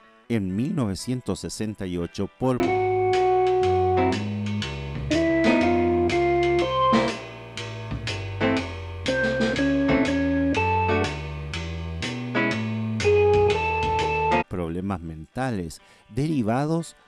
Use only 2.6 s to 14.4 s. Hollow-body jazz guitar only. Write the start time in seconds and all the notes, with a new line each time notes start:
3.97 F#3 C4 E4
5.45 F3 B3 D#4
6.93 G3 A#3 E4
8.41 E3 A3 C4
9.88 E3 A3 C4
10.88 A3 D4 F#4
12.35 G#3 C#4 E4
14.31 F3 A#3 C#4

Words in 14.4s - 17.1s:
problemas mentales derivados